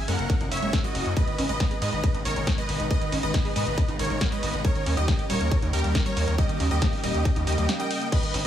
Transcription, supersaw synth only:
0.08 A#4 F#5
0.51 C#5 E5
0.84 F#4 D#5
1.17 B4 D#5
1.49 B4 D#5
1.82 B4 D#5
2.25 A#4 C#5
2.58 B4 D#5
2.91 B4 D#5
3.23 B4 D#5
3.56 B4 D#5
3.99 A#4 C#5
4.32 B4 D#5
4.65 A#4 C#5
4.97 G4 D#5
5.30 A#4 C#5
5.73 G4 A#4
6.06 A#4 C#5
6.38 G4 D#5
6.71 G4 D#5
7.04 G4 D#5
7.47 G4 D#5
7.79 D#5 G5
8.12 B4 D#5

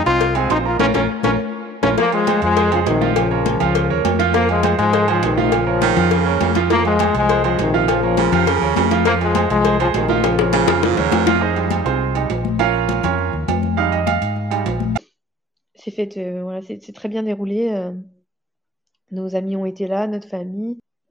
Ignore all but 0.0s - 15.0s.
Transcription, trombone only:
0.06 F4
0.37 C4
0.51 D#4
0.66 F4
0.80 C#4
0.95 C#4
1.24 C#4
1.83 C#4

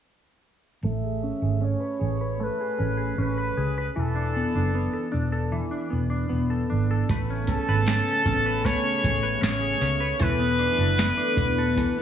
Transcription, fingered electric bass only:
0.83 A1
1.42 G#1
2.01 A1
2.79 A1
3.18 A1
3.57 C#2
3.97 E1
4.55 F#1
5.14 E1
5.92 E1
6.32 E1
6.71 G#1
7.09 A1
7.68 G#1
8.25 A1
9.04 A1
9.42 A1
9.81 C#2
10.20 E1
10.78 F#1
11.37 E1

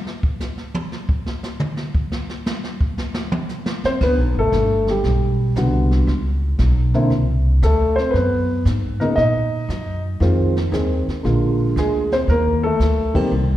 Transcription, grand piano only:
3.85 C4 C5
4.03 B3 B4
4.39 A3 A4
4.90 G3 G4
5.56 D3 G3 B3 F#4
6.94 D3 A#3 C4 E4
7.63 A3 A4
7.96 C4 C5
8.11 B4
8.15 B3
9.00 C#3 A#3 B3 D#4 A#4
9.16 D#4 D#5
10.20 D#3 G#3 C4 F4
10.72 D#3 G#3 C4 G#4
11.23 D3 G#3 A#3 F4
11.78 G#3 G#4
12.13 C4 C5
12.29 A#3 A#4
12.63 A3 A4
13.14 D#3 A#3 C4 G4
13.18 G3

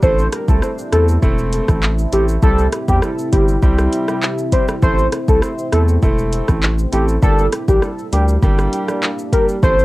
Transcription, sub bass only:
0.03 A1
0.48 C2
0.93 E2
1.23 E1
1.69 A1
2.13 A1
2.43 C2
2.88 E2
3.33 G1
3.63 C2
4.83 A1
5.28 C2
5.73 E2
6.03 E1
6.49 A1
6.93 A1
7.23 G1
7.68 A#1
8.13 D2
8.43 G1
9.63 A1

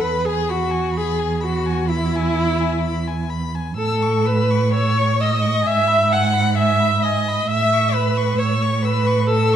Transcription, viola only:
0.00 B4
0.25 G#4
0.49 F#4
0.97 G#4
1.43 F#4
1.90 E4
3.76 A4
4.26 B4
4.73 C#5
5.21 D#5
5.67 E5
6.12 F#5
6.58 E5
7.03 D#5
7.47 E5
7.94 B4
8.39 C#5
8.83 B4
9.27 A4

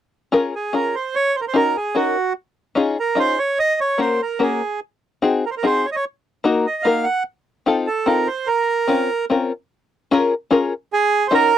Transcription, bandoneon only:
0.55 G#4
0.75 A#4
0.95 C5
1.15 C#5
1.36 C5
1.41 A#4
1.48 C5
1.56 A#4
1.77 G#4
1.96 F#4
3.00 A#4
3.19 C5
3.39 C#5
3.59 D#5
3.81 C#5
4.01 C5
4.22 A#4
4.42 G#4
5.46 A#4
5.51 C5
5.57 A#4
5.66 C5
5.86 C#5
5.92 D#5
5.96 C#5
6.67 D#5
6.83 F5
7.04 F#5
7.87 A4
8.06 A#4
8.27 C5
8.47 A#4
10.93 G#4
11.27 C5
11.34 A#4

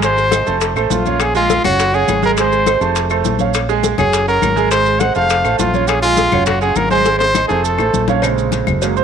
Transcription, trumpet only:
0.05 C5
0.91 F4
1.21 G#4
1.36 F4
1.65 F#4
1.95 G#4
2.25 A#4
2.40 C5
3.98 G#4
4.28 A#4
4.71 C5
5.00 F#5
5.16 F5
5.59 F4
5.88 G#4
6.03 F4
6.46 F#4
6.61 G#4
6.76 A#4
6.91 C5
7.19 C5
7.48 G#4
7.64 A4

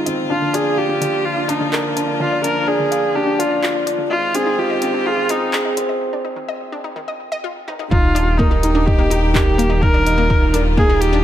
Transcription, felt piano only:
Already playing: C4 D#4 F4 G#4
0.06 C4
0.30 D4
0.54 D5
0.77 F4
1.49 D4
1.72 A#4
1.96 D4
2.20 D5
2.44 D4
2.68 D5
2.91 F5
3.15 D4
3.39 D5
3.63 F4
4.35 C4
4.58 F4
4.82 C4
5.06 G#4
5.30 C4
5.53 G#4
5.77 C5
7.92 D#4
8.39 A#4
8.63 D#4
8.87 D#5
9.11 D#4
9.35 A#4
9.83 D#4
10.06 D#5
10.30 D#4
10.54 A#4
10.77 D#4

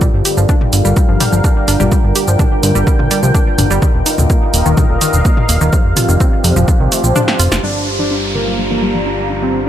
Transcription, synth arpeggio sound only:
0.01 G3
0.25 G4
0.37 F3
0.49 D4
0.73 D3
0.85 G3
0.97 G3
1.09 F3
1.20 G3
1.32 F3
1.44 D4
1.68 D4
1.80 G3
1.92 G3
2.15 G4
2.28 F3
2.39 D4
2.63 D3
2.75 G3
2.87 G3
2.99 F3
3.11 G3
3.23 F3
3.35 D4
3.58 D4
3.71 G3
3.82 D#3
4.06 D#4
4.18 D3
4.30 A#3
4.54 A#2
4.66 D#3
4.77 D#3
4.90 D3
5.01 D#3
5.13 D3
5.25 A#3
5.49 A#3
5.61 D#3
5.73 F3
5.96 F4
6.09 D#3
6.20 C4
6.44 C3
6.56 F3
6.68 F3
6.80 D#3
6.92 A3
7.04 F3
7.16 D4
7.39 F4
7.52 F4
7.63 G3
7.87 G4
7.99 F3
8.11 D4
8.35 D3
8.47 G3
8.59 G3
8.71 F3
8.82 G3
8.95 F3
9.06 D4
9.30 D4
9.42 G3
9.54 G3

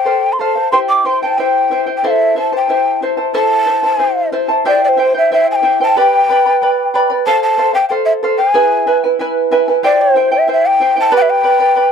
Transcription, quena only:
Already playing: G5
0.33 C6
0.40 A5
0.72 C6
0.89 D6
1.06 C6
1.23 A5
1.38 G5
1.97 G5
2.07 E5 F5
2.39 A5
2.57 G5
3.35 A5
4.68 D5
4.84 D5
4.89 C5
5.18 E5
5.33 E5
5.51 G#5
5.56 G5
5.83 A5
6.00 G5
7.27 A5
7.43 A5
7.74 G5
7.89 G5
8.05 E5
8.38 G5
8.49 G#5
9.85 D5
10.01 C5
10.34 E5
10.53 E5
10.68 G5
11.01 A5
11.17 G5
11.22 E5
11.31 G5

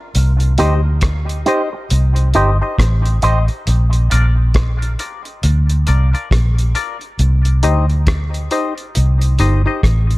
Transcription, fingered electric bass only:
0.15 C2
0.59 D2
1.91 C2
2.36 G1
2.79 A1
3.23 A1
3.67 A#1
4.12 A#1
5.44 D2
5.89 C2
6.32 A#1
7.19 C2
7.64 D2
8.97 C2
9.40 G1
9.84 A1

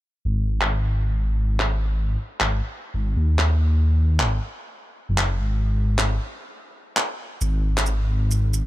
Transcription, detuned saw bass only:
0.25 G#1
2.41 G#1
2.94 G#1
3.17 D#2
4.20 G#1
5.09 F#1
5.40 G#1
5.98 G#1
7.41 G#1

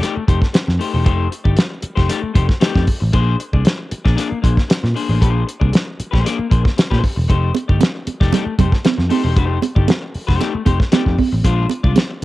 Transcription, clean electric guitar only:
0.01 A3 D#4 G4 D5
0.16 muted clean electric guitar stroke
0.27 A3 D#4 G4 C5
0.41 muted clean electric guitar stroke
0.53 muted clean electric guitar stroke
0.67 muted clean electric guitar stroke
0.79 A3 D#4 G4 C5
0.94 A3 D#4 G4 C5
1.05 A3 D#4 G4 C5
1.31 muted clean electric guitar stroke
1.44 A3 D#4 G4 D5
1.57 muted clean electric guitar stroke
1.71 muted clean electric guitar stroke
1.96 A3 D#4 G4 C5
2.09 A3 D#4 G4 D5
2.22 muted clean electric guitar stroke
2.34 A3 D#4 G4 C5
2.48 muted clean electric guitar stroke
2.60 A3 D#4 G4 D5
2.87 muted clean electric guitar stroke
3.00 muted clean electric guitar stroke
3.12 A#3 D4 G#4 C5
3.39 muted clean electric guitar stroke
3.53 A#3 D4 G#4 D5
3.64 muted clean electric guitar stroke
3.78 muted clean electric guitar stroke
4.05 A#3 D4 G#4 D5
4.16 A#3 D4 G#4 D5
4.29 muted clean electric guitar stroke
4.42 A#3 D4 G#4 C5
4.56 muted clean electric guitar stroke
4.68 muted clean electric guitar stroke
4.83 muted clean electric guitar stroke
4.95 A#3 D4 G#4 C5
5.09 A#3 D4 G#4 C5
5.21 A#3 D4 G#4 C5
5.47 muted clean electric guitar stroke
5.60 A#3 D4 G#4 D5
5.72 muted clean electric guitar stroke
5.86 muted clean electric guitar stroke
6.11 A#3 D4 G#4 C5
6.24 A#3 D4 G#4 D5
6.38 muted clean electric guitar stroke
6.50 A#3 D4 G#4 C5
6.64 muted clean electric guitar stroke
6.76 muted clean electric guitar stroke
6.90 A#3 D4 G#4 C5
7.02 muted clean electric guitar stroke
7.16 muted clean electric guitar stroke
7.28 A3 D#4 G4 C5
7.54 muted clean electric guitar stroke
7.68 A3 D#4 G4 D5
7.81 muted clean electric guitar stroke
7.94 muted clean electric guitar stroke
8.20 A3 D#4 G4 D5
8.32 A3 D#4 G4 D5
8.45 muted clean electric guitar stroke
8.59 A3 D#4 G4 C5
8.72 muted clean electric guitar stroke
8.85 muted clean electric guitar stroke
8.98 muted clean electric guitar stroke
9.09 A3 D#4 G4 C5
9.24 A3 D#4 G4 C5
9.36 A3 D#4 G4 C5
9.62 muted clean electric guitar stroke
9.75 A3 D#4 G4 D5
10.02 muted clean electric guitar stroke
10.27 A3 D#4 G4 C5
10.40 A3 D#4 G4 D5
10.54 muted clean electric guitar stroke
10.65 A3 D#4 G4 C5
10.80 muted clean electric guitar stroke
10.92 A3 D#4 G4 D5
11.18 muted clean electric guitar stroke
11.32 muted clean electric guitar stroke
11.44 G#3 D4 F4 C5
11.70 muted clean electric guitar stroke
11.83 G#3 D4 F4 D5
11.96 muted clean electric guitar stroke
12.10 muted clean electric guitar stroke

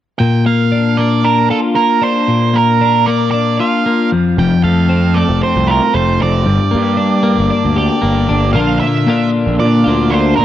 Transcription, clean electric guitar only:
0.20 A#2
0.46 A#3
0.72 D4
0.98 A#3
1.24 D4
1.51 F4
1.76 A#3
2.02 D4
2.28 A#2
2.54 A#3
2.81 D4
3.07 A#3
3.34 D4
3.60 F4
3.86 A#3
4.12 F2
4.39 F2
4.64 A3
4.89 C4
5.17 A3
5.41 C4
5.68 F4
5.94 A3
6.20 C4
6.46 G2
6.71 A#3
6.97 D4
7.23 A#3
7.50 D4
7.76 G4
8.02 A#3
8.29 D4
8.54 A#2 D3 A#3 D4 F4
8.80 D4 F4
8.84 A#3
9.07 A#2 D3 A#3 D4 F4
9.84 A#3 D4 F4
10.10 D3 A#3 D4 F4
10.38 A#3 D4 F4

